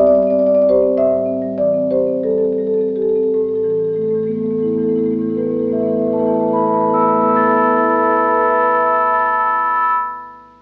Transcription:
marimba
Already playing: A2
0.00 C4 D5
0.07 D5
0.13 G3 D5
0.23 D5
0.27 C4 D5
0.39 G3 D5
0.46 D5
0.55 C4 D5
0.62 D5
0.69 G4 C5
0.83 C4
0.97 A2 E5
1.12 G3
1.26 C4
1.42 G3
1.58 E3 D5
1.74 C4
1.90 G4 C5
2.07 C4
2.23 G3 A4
2.31 A4
2.38 C4 A4
2.45 A4
2.53 A4
2.58 G3 A4
2.67 A4
2.74 A4
2.78 C4 A4
2.88 A4
2.96 G4 A4
3.02 A4
3.09 A4
3.15 C4 A4
3.23 A4
3.34 A2 A4
3.41 A2 A4
3.49 A4
3.54 A2 A4
3.63 A2 E3 A4
3.70 E3 A4
3.75 A2 A4
3.80 E3
3.84 A2 E3 A4
3.93 A2 E3 A3 A4
4.01 A2 A3 A4
4.05 E3 A4
4.11 A2 A3
4.15 E3 A4
4.19 A3
4.23 A2 E3 A3 A4
4.27 B3 A4
4.32 A2 E3 A3 B3
4.39 E3 A4
4.43 A2 A3 B3 A4
4.50 E3 A3 B3 A4
4.57 A2 E3 A3 B3 A4
4.63 A3 B3 E4
4.68 A2 E3 E4 A4
4.73 A3 B3 A4
4.78 A2 E3 B3 E4
4.82 A3 A4
4.87 A2 E3 A3 B3 E4
4.91 A4
4.95 A2 E3 A3 B3 E4 A4
5.04 E3 A3 B3 E4 A4
5.09 A2 B3 E4
5.13 E3 A3 A4
5.18 A2 E3 A3 B3 E4 A4
5.27 A2 E3 A3 B3 E4 A4
5.35 A2 A3 B3 E4 A4 B4
5.39 E3 B3 B4
5.45 A2 E3 A3 E4 A4
5.49 B3 A4 B4
5.54 E3 A3 E4 B4
5.59 A2 A3 B3 E4 A4
5.64 E3 B3 A4 B4
5.70 A2 E3 A3 E4 B4 E5
5.74 B3 A4
5.78 A2 E3 A3 E4 A4 B4 E5
5.83 A3 B3 B4 E5
5.88 E3 B3 E4 A4
5.92 A2 A3 E4 B4 E5
5.97 E3 B3 A4 E5
6.02 A2 A3 E4 A4 B4
6.06 E3 A3 B3 B4 E5
6.11 A2 B3 E4 A4 E5 A5
6.17 E3 A3 B3 E4 A4 B4 E5 A5
6.22 A2 E3 A3 B4
6.27 B3 E4 A4 E5 A5
6.31 A2 E3 A3 E4 A4 B4 E5 A5
6.36 B3 A5
6.40 A2 E3 A3 B3 E4 A4 B4 E5
6.47 A3 E4 A4 B4 E5 A5
6.51 A2 E3 B3 A4 B4 E5 A5 B5
6.56 A3 B3 E4 A5 B5
6.62 A2 E3 A3 E4 A4 B4 E5
6.66 B3 A4 B4 E5 A5 B5
6.71 A2 E3 A3 B3 E4 A5 B5
6.76 A4 B4 E5 B5
6.81 E3 A3 B3 E4 B4 E5 A5
6.85 E3 A3 B3 E4 A4 A5 B5
6.90 A4 B4 E5 E6
6.94 E3 A3 B3 E4 E5 A5 B5
6.98 A4 B4 A5 B5 E6
7.03 A3 B3 E4 B4 E5
7.07 A4 E5 A5 B5 E6
7.11 A3 B3 E4 B4 A5 B5 E6
7.16 B3 A4 E5 B5
7.21 A3 E4 A4 B4 E5 A5 E6
7.25 B3 B4 E5 A5 B5 E6
7.30 A3 E4 A4 B5
7.34 B3 B4 E5 A5 E6 A6
7.38 A3 B3 E4 A4 A5 B5 E6
7.43 A4 B4 E5 B5 A6
7.48 B3 E4 E5 A5 E6 A6
7.52 E4 A4 B4 B5 E6
7.56 B3 B4 E5 A5 B5 A6
7.62 B3 E4 A4 E5 A5 B5 E6 A6
7.66 A4 B4 E6
7.70 E4 B4 E5 A5 B5 A6
7.76 E4 A4 B4 E5 A5 B5 E6 A6
7.83 A4 E5 A5 B5 E6 A6
7.88 E4 B4 A5 B5 E6 A6
7.92 A4 B4 E5 E6
7.96 E4 A4 E5 A5 B5 A6
8.03 E4 B4 A5 B5 E6 A6
8.07 A4 B4 E5 A5 E6 A6
8.11 A4 E5 B5
8.16 B4 A5 B5 E6 A6
8.20 A4 B4 E5 A5 B5 E6 A6
8.28 A4 B4 E5 A5 B5 E6 A6
8.34 B4 E5 A5 B5 E6 A6
8.39 A4 E5 A6
8.43 B4 A5 B5 E6
8.47 E5 A5 B5 E6 A6
8.52 B4 E5 A6
8.56 B4 A5 B5 E6
8.60 E5 A5 B5 A6
8.65 B4 B5 E6 A6
8.69 B4 E5 A5 E6
8.74 E5 B5 A6
8.78 A5 B5 E6 A6
8.83 E5 A5 B5 E6 A6
8.90 E5 A5 E6
8.94 E5 B5 A6
8.98 A5 B5 E6 A6
9.03 E5 A5 E6
9.07 E5 B5 A6
9.11 A5 B5 E6 A6
9.18 A5 B5 E6 A6
9.24 A5 B5 E6 A6
9.32 A5 B5 E6 A6
9.38 A5 B5 E6 A6
9.44 A5 B5 E6 A6
9.51 A5 B5 E6 A6
9.57 B5 E6 A6
9.63 B5 E6 A6
9.69 B5 E6
9.74 B5 E6 A6
9.81 B5 E6 A6
9.87 B5 E6 A6

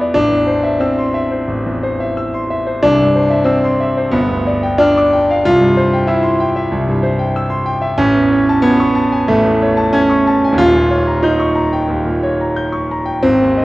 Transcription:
grand piano
Already playing: E2 B2 G#3 B3 B4 E5 B5 D6
0.01 D5
0.14 A1 D4
0.32 E2
0.47 C5
0.63 E5
0.80 C4 E6
0.98 C6
1.14 E5
1.31 C5
1.48 A1
1.66 E2
1.83 C5
2.00 E5
2.17 E6
2.34 C6
2.51 E5
2.67 C5
2.83 C2 D4
3.00 G2
3.16 C5
3.30 E5
3.44 C4 E6
3.64 C6
3.80 E5
3.97 C5
4.11 G1 B3
4.29 D2
4.47 D5
4.63 G5
4.78 D4 F6
4.97 D6
5.13 G5
5.30 F5
5.45 C2 F4
5.61 G2
5.77 C5
5.94 G5
6.07 E4 E6
6.23 C6
6.40 G5
6.56 E5
6.72 C2
6.87 G2
7.03 C5
7.19 G5
7.36 E6
7.50 C6
7.66 G5
7.81 E5
7.98 A1 C#4
8.14 E2
8.31 C#5
8.49 A5
8.62 B3 G#6
8.80 C#6
8.95 A5
9.12 G#5
9.28 A1 A3
9.45 E2
9.62 C#5
9.77 A5
9.93 C#4 G#6
10.10 C#6
10.27 A5
10.45 G#5
10.53 D#2
10.58 D#1 F4
10.75 A#2
10.90 C#5
11.08 A#5
11.23 D#4 G6
11.40 C#6
11.56 A#5
11.73 G5
11.89 D#2
12.05 A#2
12.23 C#5
12.41 A#5
12.56 G6
12.72 C#6
12.91 A#5
13.05 G5
13.22 G#1 C4
13.41 D#2
13.57 D#5

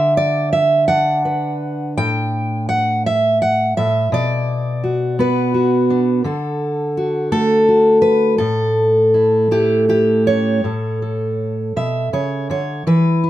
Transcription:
steel-string acoustic guitar
Already playing: D3 E5
0.17 D5
0.53 E5
0.88 D4 F#5
1.25 B4
1.97 A2 G5
2.69 F#5
3.06 E5
3.42 F#5
3.77 A2 E5
4.12 B2 D5
4.84 F#4
5.19 B3 B4
5.54 F#4
5.90 D4
6.24 D3 A4
6.97 F#4
7.32 A3 A4
7.69 F#4
8.02 B4
8.38 A2 A4
9.14 E4
9.51 A3 E4 G4
9.89 E4 G4
10.27 C#4 C#5
10.64 A2 A4
11.02 A4
11.76 B2 E5
12.13 C#3 C#5
12.50 D3 C#5
12.87 E3 B4
13.24 E4

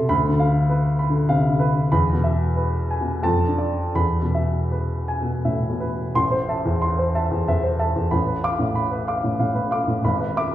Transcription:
grand piano
Already playing: F2 B2 C3 A4 E5 A5 C6
0.09 D2 B5
0.29 D3
0.39 F5
0.70 B4
0.99 B5
1.09 D3
1.29 C3 F5
1.49 D3
1.60 B4
1.92 E2 B5
2.13 B2
2.24 E5
2.57 B4
2.91 G#5
3.01 B2
3.23 F2 A5
3.47 D4
3.58 D5
3.95 E2 B5
4.22 B2
4.35 E5
4.72 B4
5.08 G#5
5.21 B2
5.45 A2 E5
5.69 B2
5.80 B4
6.15 A1 C6
6.31 C5
6.49 E5 A5
6.65 E2
6.82 C6
6.99 C5
7.15 E5 A5
7.31 E2
7.48 E2 E5
7.64 C5
7.79 E5 A5
7.96 E2
8.11 A1 B5
8.27 B4
8.44 F5 D6
8.59 A2
8.75 B5
8.91 B4
9.07 F5 D6
9.24 A2
9.40 A2 F5
9.55 B4
9.71 F5 D6
9.87 A2
10.04 G#1 B5
10.20 B4
10.37 E5 D6

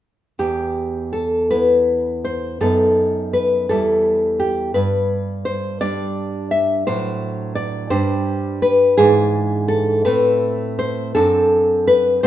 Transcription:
nylon-string guitar
0.39 E2 G4
1.13 A4
1.51 B3 E4 B4
2.25 C5
2.61 F#2 B3 D#4 A4
3.33 B4
3.69 E2 G3 E4 A4
4.40 G4
4.74 G2 B4
5.45 C5
5.81 G3 D4 D5
6.51 E5
6.87 A2 F#3 D4 C5
7.55 D5
7.90 G2 G3 D4 C5
8.62 B4
8.97 G#2 E3 D4 G#4
9.68 A4
10.05 A2 A3 C4 B4
10.79 C5
11.15 F#2 C4 D4 A4
11.87 B4

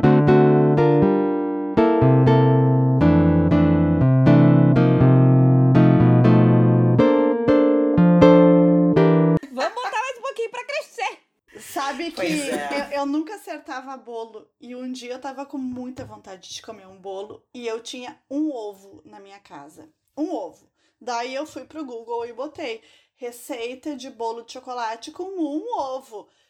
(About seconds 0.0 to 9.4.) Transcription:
nylon-string guitar
0.03 D3 A3 C4 F#4
0.27 A3 C4 F#4
0.77 D4 F4 A#4
1.02 G3
1.77 A#3 E4 A4
2.02 C3
2.26 A#3 E4 A4
3.01 F2 E3 A3 D4
3.51 E3 A3 D4
4.01 C3
4.26 E3 A3 D4
4.76 F3 A#3 D#4
5.01 C3
5.75 F3 A3 D#4
6.00 B2
6.24 F3 A3 D#4
6.99 A#3 D4 A4 C5
7.48 D4 A4 C5
7.98 F3
8.21 D4 A4 C5
8.96 E3 D4 G4 A#4

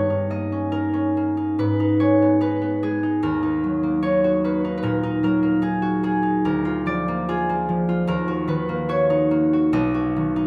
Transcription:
harp
Already playing: G2 C#5 D#5
0.10 D#4
0.30 A#3 D#5
0.52 C#4
0.72 D#4 A#4
0.93 C#4
1.17 A#3
1.37 D#4
1.59 G#2 B4
1.80 D#4
2.00 G#3 C#5
2.22 B3
2.41 D#4 B4
2.62 B3
2.83 G#3 G#4
3.03 D#4
3.23 D#2 A#4
3.43 D#4
3.64 F#3
3.83 A#3
4.02 D#4 C#5
4.24 F#4
4.44 A#3 B4
4.65 D#4
4.78 B4
4.83 A#2 A#4
5.03 D#4
5.23 F#3 A#4
5.43 A#3
5.62 D#4 G#4
5.82 F#4
6.03 A#3 G#4
6.23 D#4
6.45 D2 A#4
6.65 F4
6.86 F3 D5
7.08 A#3
7.29 F4 G#4
7.49 A#3
7.69 F3
7.89 F4
8.07 D#2 A#4
8.28 F#4
8.47 D#3 B4
8.69 A#3
8.89 F#4 C#5
9.10 D#4
9.31 A#3
9.53 F#4
9.73 B1 D#5
9.94 F#4
10.16 D#3
10.36 D#4

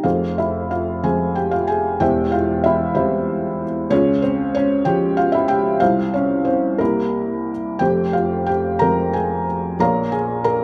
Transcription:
felt piano
0.04 F1 F2 F4 G#4 C5 F5
0.38 E4 E5
0.71 F4 F5
1.03 F3 G#3 C4 G#4 G#5
1.35 G4 G5
1.51 F4 F5
1.67 G#4 G#5
2.00 E1 E2 G4 C5 E5 G5
2.32 F4 F5
2.64 E4 E5
2.95 E3 G3 C4 E4 C5
3.90 C#2 C#4 F4 G#4 C#5
4.22 C4 C5
4.55 C#4 C#5
4.85 F3 G#3 C#4 G4 G5
5.17 F4 F5
5.32 E4 E5
5.48 G4 G5
5.80 C2 F4 C5 F5
6.14 C#4 C#5
6.45 C4 C5
6.78 C2 A#3 E4 G4 A#4
7.79 F1 F2 G4 C5 G5
8.13 F4 F5
8.46 G4 G5
8.79 F3 G#3 C4 A#4 A#5
9.13 G#4 G#5
9.80 A#1 A#2 A#4 C#5 F5 A#5
10.12 G#4 G#5
10.44 A#4 A#5

